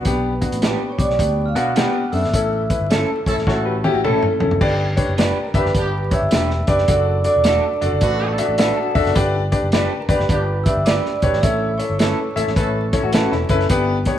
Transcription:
0.05 B1 B3 D4 G4 B5, kick, closed hi-hat
0.09 B4
0.41 B3 D4 F#4, kick, closed hi-hat
0.52 A1, closed hi-hat
0.62 B3 D4 G4 B4, snare, closed hi-hat
0.90 C#5 C#6
0.98 B1 B3 D4 G4 D5 D6, kick, closed hi-hat
1.09 B1, snare
1.19 D2 B3 D4 G4, kick, closed hi-hat
1.46 F5 F6
1.55 B2 B3 D4 F#4 F#5 F#6, closed hi-hat
1.76 B3 D4 G4 B4, snare, closed hi-hat
2.12 F#2 B3 D4 A4 E5 E6, open hi-hat
2.23 G#1, snare
2.33 A1 C#4 E4 A4, kick, closed hi-hat
2.70 C#4 E4 B4, kick, closed hi-hat
2.80 G1
2.90 A3 C#4 E4 A4, snare, closed hi-hat
3.26 A1 C#4 E4 A4, kick, closed hi-hat
3.37 A1, snare
3.47 A1 C#4 E4 F#4 A4 C#5, kick, snare
3.65 G4 B4
3.84 C#4 E4 F#4 G4 A4, high tom
3.94 A1 F#4
4.04 A3 C#4 E4 A4, mid tom
4.23 A3 C#4, mid tom
4.40 E1 C#4 E4 A4, floor tom
4.50 F#1, floor tom
4.61 G1 D4 G4 B4 D5, kick, crash
4.97 D4 G4 B4 C#5, kick, closed hi-hat
5.08 F#1
5.18 B3 D4 G4 B4 D5, snare, closed hi-hat
5.45 A#4 A#5
5.54 G1 B3 D4 G4 B4 E5 B5, kick, closed hi-hat
5.65 G1, snare
5.74 G1 B3 D4 G4 B4 D5, kick, closed hi-hat
6.11 D4 G4 B4 C#5 E5 E6, kick, closed hi-hat
6.22 G1
6.31 E1 B3 D4 G4 B4 D5, snare, closed hi-hat
6.50 snare
6.67 F#1 D4 G4 B4 D5 D6, kick, closed hi-hat
6.78 snare
6.88 F#1 D4 F#4 A4 D5, kick, closed hi-hat
7.24 D4 F#4 A4 D5 D6, closed hi-hat
7.36 E1
7.44 A3 D4 F#4 A4 E5, snare, closed hi-hat
7.81 F#1 A3 D4 F#4 A4 D5, closed hi-hat
7.92 F#1
8.01 A1 A3 D4 F#4 A4 B4, kick, closed hi-hat
8.38 D4 F#4 A4 E5, closed hi-hat
8.49 A1
8.58 A3 D4 F#4 A4 B4 E5, snare, closed hi-hat
8.77 F#4 A4
8.95 E1 D4 F#4 A4 E5, kick, open hi-hat
9.05 F#1 B3 D4, snare
9.15 G1 D4 G4 B4 D5, kick, closed hi-hat
9.52 D4 G4 B4 D5, kick, closed hi-hat
9.62 F#1
9.72 B3 D4 G4 B4 D5, snare, closed hi-hat
10.00 A#4 A#5
10.08 G1 B3 D4 G4 B4 D5 B5, kick, closed hi-hat
10.19 G1, snare
10.29 G1 B3 D4 G4 B4 D5, kick, closed hi-hat
10.64 D4 G4 B4 D5 E5 E6, kick, closed hi-hat
10.75 G1
10.85 B3 D4 G4 B4 D5 D6, snare, closed hi-hat
11.05 snare
11.22 E1 D4 G4 B4 C#5, kick, closed hi-hat
11.33 G#1, snare
11.41 A1 C#4 E4 A4 C#5 E5 E6, kick, closed hi-hat
11.78 C#4 E4 A4 C#5 E5 C#6, closed hi-hat
11.90 G1
11.99 A3 C#4 E4 A4 B4, snare, closed hi-hat
12.35 A1 C#4 E4 A4 E5, closed hi-hat
12.47 A1, snare
12.56 A1 C#4 E4 A4 B4, kick, closed hi-hat
12.93 C#4 E4 A4 C#5, kick, closed hi-hat
13.03 A1 F#4
13.12 A3 C#4 E4 A4 B4, snare, closed hi-hat
13.32 E1 C#4 E4, snare
13.49 F#1 C#4 E4 A4 B4, kick, closed hi-hat
13.60 snare
13.70 G1 B3 D4 G4 B4, kick, closed hi-hat
14.05 B3 D4 G4 C#5, kick, closed hi-hat

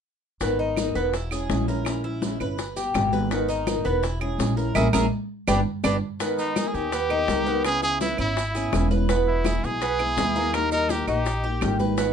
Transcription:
0.40 G#1 D#3 G#3 B3 D#4 A#4, high bongo, high conga, maracas
0.59 D#4, high conga
0.77 G#3 B3 D#4 A#4, high bongo, high conga, claves, maracas
0.94 E1 B3 D#4 A#4, maracas
1.13 E4, muted nylon-string guitar stroke, high bongo, high conga, maracas
1.31 G#3 C#4 E4 G#4, high conga, claves, maracas
1.49 A#1 B2 E3 G#3 C#4 E4, high bongo, low bongo, high conga, maracas
1.68 E3 G#3 C#4 E4 A#4, maracas
1.85 E3 G#3 C#4 E4, high bongo, high conga, claves, maracas
2.04 E4, high bongo, high conga
2.22 E3 G#3 C#4 E4, high bongo, high conga, maracas
2.40 G1 G#3 C#4 E4 B4, high bongo, high conga, claves, maracas
2.58 muted nylon-string guitar stroke, high bongo, high conga, maracas
2.76 G3 B3 G4, high bongo, high conga, maracas
2.94 G#1 B2 D3 G3 B3 G4, high bongo, low bongo, high conga, claves, maracas
3.12 D3 G3 B3 G4 B4, high conga, maracas
3.31 D#3 G#3 B3 D#4 A#4, high bongo, high conga, maracas
3.49 D#4, high conga, maracas
3.66 G#3 B3 D#4 A#4, high bongo, high conga, claves, maracas
3.84 E1 B3 D#4 A#4, maracas
4.03 E4, muted nylon-string guitar stroke, high bongo, high conga, maracas
4.20 G#3 C#4 E4 G#4, high conga, claves
4.38 A#1 B2 E3 G#3 C#4 E4, high bongo, low bongo, high conga, maracas
4.56 E3 G#3 C#4 E4 A#4, maracas
4.74 A#1 G#3 A#3 C#4 E4 G#4 A#4, low bongo, high conga, claves, maracas
4.93 A#1 G#3 A#3 C#4 E4 G#4 A#4, low bongo, high conga, claves, maracas
5.48 G1 G3 B3 D4 G4 B4, low bongo, high conga, claves, maracas
5.84 G1 G3 B3 D4 G4 B4, low bongo, high conga, claves, maracas
6.19 D#3 G#3 B3 D#4 A#4, high bongo, high conga, maracas
6.38 D#4, high conga, maracas
6.56 G#3 B3 D#4 G#4 A#4, high bongo, high conga, claves, maracas
6.68 G#4
6.73 D#2 B3 D#4 G4 A#4, maracas
6.92 B3, muted nylon-string guitar stroke, high bongo, high conga, maracas
7.09 B3 D#4 A#4, high conga, claves
7.28 C#2 D#3 G#3 B3 D#4 A#4, high bongo, low bongo, high conga, maracas
7.46 G#3 B3 D#4 A#4, maracas
7.64 C#3 E3 B3 C#4 E4 G#4, high bongo, high conga, claves, maracas
7.82 E4 G#4, high bongo, high conga, maracas
8.00 E3 B3 C#4 E4 B4, high bongo, high conga, maracas
8.18 G#1 B3 C#4 E4, high bongo, high conga, claves, maracas
8.36 muted nylon-string guitar stroke, high bongo, high conga, maracas
8.54 B3 C#4 E4 G#4, high bongo, high conga, maracas
8.72 E1 C#3 E3 B3 C#4 E4, high bongo, low bongo, high conga, claves, maracas
8.90 E3 B3 C#4 E4 B4, high conga, maracas
9.08 B2 E3 G#3 B3 E4, high bongo, high conga, maracas
9.26 E4, high conga
9.45 E3 G#3 B3 E4 G#4, high bongo, high conga, claves, maracas
9.63 B1 G#3 B3 E4 G#4, maracas
9.81 B3, muted nylon-string guitar stroke, high bongo, high conga, maracas
9.99 G#3 B3 E4, high conga, claves
10.17 D#2 B2 E3 G#3 B3 E4, high bongo, low bongo, high conga, maracas
10.36 E3 G#3 A#3 B3 E4, maracas
10.53 D#3 G3 A#3 D#4 G4 A#4, high bongo, high conga, claves, maracas
10.71 D#4 A#4, high bongo, high conga, maracas
10.89 G3 A#3 D#4 G4 A#4, high bongo, high conga, maracas
11.07 A#1 A#3 D#4 G4, high bongo, high conga, claves, maracas
11.25 muted nylon-string guitar stroke, high bongo, high conga, maracas
11.43 A#3 D#4 G4, high bongo, high conga
11.61 G#1 D#3 G3 A#3 D#4 G4, high bongo, low bongo, high conga, claves, maracas
11.80 G3 A#3 D#4 G4 B4, high conga, maracas
11.98 D#3 G#3 B3 D#4 G#4, high bongo, high conga, maracas

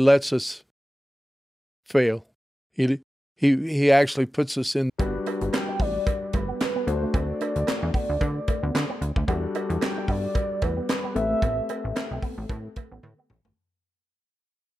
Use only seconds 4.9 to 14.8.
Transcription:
4.98 G1 G3 B3 D4 F#4 B4, kick, closed hi-hat, cowbell
5.26 D4, closed hi-hat, cowbell
5.41 G1, muted clean electric guitar stroke, closed hi-hat
5.53 G5, snare, clap, closed hi-hat, cowbell
5.68 D4
5.80 A1 B3 D5, kick, open hi-hat
6.07 muted clean electric guitar stroke, kick, closed hi-hat, cowbell
6.33 G1 A3 B4, kick, closed hi-hat, cowbell
6.49 B3
6.60 B4, snare, clap, closed hi-hat, cowbell
6.75 B3
6.86 D2 A3 D4 F#4 C5, muted clean electric guitar stroke, closed hi-hat
7.03 A3
7.14 D2 C4 D5, kick, closed hi-hat, cowbell
7.41 D4, closed hi-hat, cowbell
7.56 D2, muted clean electric guitar stroke, closed hi-hat
7.67 snare, clap, closed hi-hat, cowbell
7.83 E2 D4
7.94 B3 D5, kick, open hi-hat
8.09 D2
8.21 D3, muted clean electric guitar stroke, kick, closed hi-hat, cowbell
8.48 A3, kick, closed hi-hat, cowbell
8.63 D2 B3
8.75 D3, snare, clap, closed hi-hat, cowbell
8.89 B3
9.01 D2, muted clean electric guitar stroke, closed hi-hat
9.16 D2 A3, kick
9.28 E2 G3 B3 D4 F#4 A4, kick, closed hi-hat, cowbell
9.55 D4, closed hi-hat, cowbell
9.70 E2, muted clean electric guitar stroke, closed hi-hat
9.81 G5, snare, clap, closed hi-hat, cowbell
9.97 D4
10.08 G2 B3 D5, kick, open hi-hat
10.35 muted clean electric guitar stroke, kick, closed hi-hat, cowbell
10.62 E2 A3 B4, kick, closed hi-hat, cowbell
10.77 B3
10.89 B4, snare, clap, closed hi-hat, cowbell
11.04 B3
11.15 A1 A3 C4 G4 B4 E5, muted clean electric guitar stroke, closed hi-hat
11.31 A3
11.42 A1 B3, kick, closed hi-hat, cowbell
11.69 C4, closed hi-hat, cowbell
11.84 A1, muted clean electric guitar stroke
11.96 snare, clap, closed hi-hat, cowbell
12.11 B1 C4
12.22 B3, kick, open hi-hat
12.38 A1
12.49 A2, muted clean electric guitar stroke, kick, closed hi-hat, cowbell
12.76 A3, kick, closed hi-hat, cowbell
12.91 A1 B3
13.03 A2, high tom, cowbell
13.18 B3
13.30 A1, muted clean electric guitar stroke, mid tom
13.45 G1 A3, floor tom

